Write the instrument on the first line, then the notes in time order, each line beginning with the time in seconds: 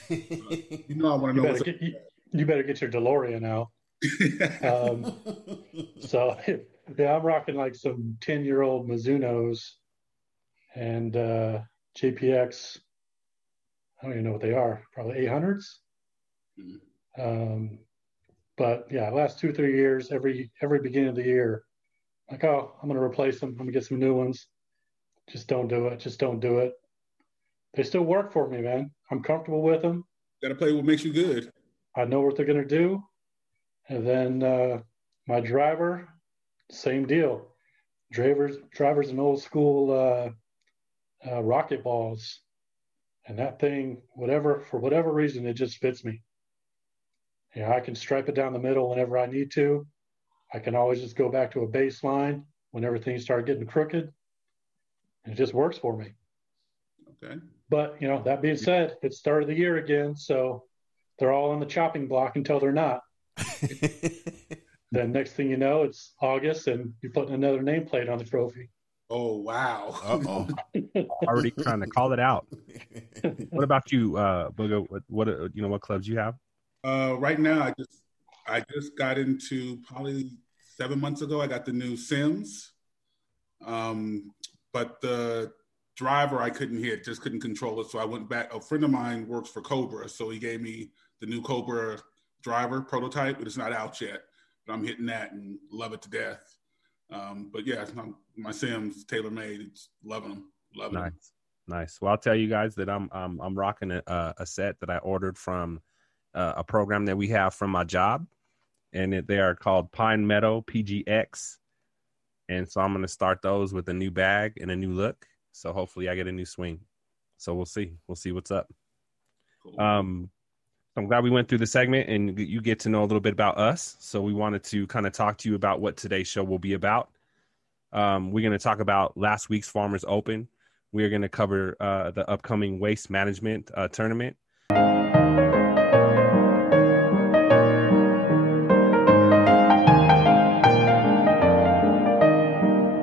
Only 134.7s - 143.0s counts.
upright piano
134.75 G#3 C4 D#4 F5
135.14 D#2 D#5
135.38 C#5
135.53 G#3 C4 D#4 C5
135.77 D#5
135.93 A#2 C#5
136.17 C5
136.33 G3 A#3 D#4
136.72 D#3 C#5
137.12 G3 A#3 D#4
137.34 D#5
137.50 A#2 C#5
137.90 G3 A#3 D#4
138.30 D#3
138.70 G3 A#3 D#4 C5
138.93 A#4
139.07 G#2 C5
139.31 D#5
139.47 G#3 C4 D#4 F5
139.70 G5
139.87 D#2 G#5
140.09 G5
140.25 G#3 C4 D#4 F5
140.64 A#2 G5
140.87 F5
141.04 G#3 A#3 D4
141.27 D#5
141.42 F2 D5
141.65 F5
141.81 G#3 A#3 D4
142.06 D5
142.21 D#3 D#5
142.62 G3 A#3 D#4